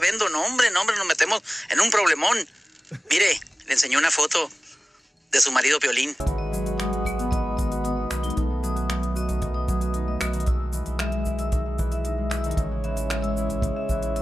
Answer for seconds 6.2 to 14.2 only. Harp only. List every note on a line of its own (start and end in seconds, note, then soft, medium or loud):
6.20 6.31 C#3 loud
6.20 6.31 G#3 medium
6.20 8.64 C#4 medium
6.20 6.33 E4 loud
6.27 6.38 D#3 medium
6.39 7.31 D#3 medium
6.52 7.37 F#3 loud
6.66 7.05 F#4 medium
6.79 6.91 G#3 medium
6.93 7.37 G#3 medium
7.06 7.71 F#4 medium
7.19 7.85 B3 loud
7.32 7.44 D#3 medium
7.45 7.57 D#3 medium
7.58 7.97 D#3 medium
7.71 8.75 F#4 medium
7.85 10.96 B3 medium
7.98 8.09 D#3 medium
8.11 8.35 D#3 medium
8.24 8.42 G#3 medium
8.36 8.48 D#3 medium
8.49 9.27 D#3 medium
8.63 9.34 F#3 loud
8.75 9.15 F#4 medium
8.89 9.01 A3 medium
9.02 10.07 A3 medium
9.15 9.81 F#4 medium
9.29 9.41 D#3 medium
9.42 9.54 D#3 medium
9.55 10.32 D#3 medium
9.69 10.39 F#3 loud
9.82 10.20 F#4 medium
9.95 10.79 D#4 medium
10.07 11.06 A3 medium
10.20 12.64 F#4 loud
10.33 10.45 D#3 loud
10.46 10.58 D#3 medium
10.59 11.38 D#3 medium
10.73 11.45 E3 loud
10.86 11.25 E4 medium
11.00 11.12 G#3 medium
11.13 11.45 G#3 medium
11.26 11.45 E4 loud
11.39 11.51 D#3 medium
11.53 11.64 D#3 medium
11.66 12.44 D#3 medium
11.78 12.50 E3 loud
11.92 12.11 E4 medium
12.05 12.38 D#4 medium
12.18 12.50 G#3 medium
12.32 12.51 E4 loud
12.45 12.63 D#3 loud
12.58 12.70 C#3 medium
12.71 13.49 C#3 medium
12.85 13.55 E3 loud
12.97 13.37 E4 medium
13.11 13.22 G#3 medium
13.23 14.22 G#3 medium
13.37 14.03 E4 medium
13.50 13.62 C#3 medium
13.63 13.76 C#3 medium
13.77 14.22 C#3 medium
13.90 14.22 E3 loud
14.03 14.22 E4 medium
14.16 14.22 C#4 medium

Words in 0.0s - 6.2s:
vendo, no, hombre, no, hombre, nos metemos en un problemón. Mire, le enseñó una foto de su marido Piolín.